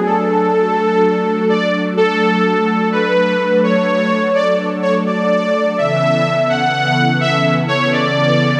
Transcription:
Already playing: F#3 D4
0.06 A3 A4
1.49 D5
1.97 A4
2.92 B4
3.63 C#5
4.35 D5
4.82 C#5
5.06 D5
5.78 C#3 E3 B3 E5
6.49 F#5
7.21 E5
7.68 C#5
7.92 D5

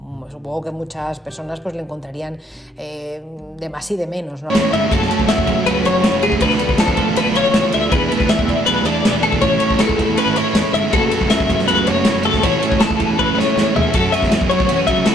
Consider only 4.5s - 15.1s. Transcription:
Already playing: A3 C#4 E4 G#4 C#5
4.51 E2 A2 E3 A3 C#4 E4, snare, ride
4.71 G1 G#2 C#4 E4 E5, ride
4.75 A3
4.89 F#1 F#2 F#3 A3 C#4 A4, kick, ride
4.93 F#4
5.02 snare
5.08 A3 C#4 F#4, ride
5.19 F#1, kick
5.26 F#3 A3 C#4 F#4 E5, snare, ride
5.38 F#1, kick
5.46 F#3 B3, kick, ride
5.64 C#2 F#3 A3 C#4 F#4 B4, ride
5.83 F#1 A3 B3 C#4 F#4 C#5, ride
6.02 C#3 F#3 A3 C#4 E4 F#4, snare, ride
6.13 F#1
6.20 A3 C#4 F#4 G#4, ride
6.32 F#2, kick
6.39 D2 D3 F3 A3 D4 B4, kick, ride
6.43 A4
6.50 snare
6.58 D2 A3 B3 D4 A4, ride
6.69 kick
6.77 F2 F3 A3 D4 A4, snare, ride
6.88 kick
6.97 A3 F4, kick, ride
7.07 A1
7.14 D3 F3 A3 B3 D4 A4 B4, ride
7.26 B1
7.33 A3 D4 F4 A4 C#5, ride
7.52 A1 C#3 F3 A3 D4 A4, snare, ride
7.71 D2 D3 A3 D4 A4 E5, ride
7.89 E2 E3 B3 D4 B4, kick, ride
7.93 G#4
8.07 B3 D4 G#4
8.12 A3, ride
8.20 E2, kick
8.26 E3 B3 D4 G#4 E5, snare, ride
8.39 E2, kick
8.48 E3 D4, kick, ride
8.64 B1 E3 A3 B3 D4 G#4 B4, ride
8.84 E2 B3 D4 G#4 D5, ride
9.03 B2 E3 B3 D4 E4 G#4, snare, ride
9.13 E2 F#4
9.21 A3 B3 D4 G#4 A4, ride
9.32 E3, kick
9.41 A1 A2 A3 C#4 E4 A4 C#5, kick, ride
9.59 A1 C#4 E4 A4, ride
9.70 kick
9.79 C#2 A3 C#4 E4 A4, snare, ride
9.89 kick
9.99 A3 E4, kick, ride
10.07 E2
10.16 A3 C#4 E4 A4 B4, ride
10.26 G#1
10.36 C#4 E4 A4 C#5, ride
10.53 E2 A2 A3 C#4 E4, snare, ride
10.58 A4
10.72 G1 G#2 C#4 E4 A4 E5, ride
10.90 F#1 F#2 F#3 C#4 F#4 A4, kick, ride
10.94 F#3 A3 B3 E4
11.10 C#4 F#4 A4, ride
11.15 A3
11.21 F#1, kick
11.28 F#3 C#4 F#4 A4 E5, snare, ride
11.40 F#1, kick
11.50 F#3 B3, kick, ride
11.59 snare
11.64 F#3 C#4 F#4 A4 B4, ride
11.69 C#2 A3
11.84 F#1 C#4 F#4 A4 C#5, ride
11.89 B3
12.04 C#3 F#3 C#4 F#4 A4, snare, ride
12.08 E4
12.15 F#1
12.22 A3 C#4 F#4 A4, ride
12.33 G#1, kick, snare
12.41 A1 A2 E3 A3 C#4 E4 A4 C#5, kick, ride
12.45 F#4
12.60 A1 A3 C#4 E4 A4, ride
12.72 kick
12.80 C#2 A3 C#4 E4 A4, snare, ride
12.91 kick
13.00 E3 C#4, kick, ride
13.09 E2
13.17 A3 C#4 E4 A4 B4, kick
13.29 F#1
13.35 C#4 E4 A4 C#5
13.39 C#4, snare
13.56 E2 A2 A3 C#4 E4, snare
13.60 A4
13.75 E2 G#2 C#4 E4 A4 E5, floor tom
13.94 F#2 F#3 A3 C#4 F#4 A4, kick, ride
14.12 A3 C#4 F#4 E5, ride
14.22 E2, kick, snare
14.30 F#3 A3 C#4 F#4, snare, ride
14.41 kick
14.50 F#3 C#4 E4 F#4 C#5, ride
14.54 A3
14.59 F#4, kick
14.68 E3 F#3 A3 B3 C#4, ride
14.73 C#4 F#4
14.86 F#2 C#3 C#4 F#4 E5, kick, ride
14.91 F#3 A3
15.05 F#3 A3 C#4 E4 F#4 A4, snare, ride

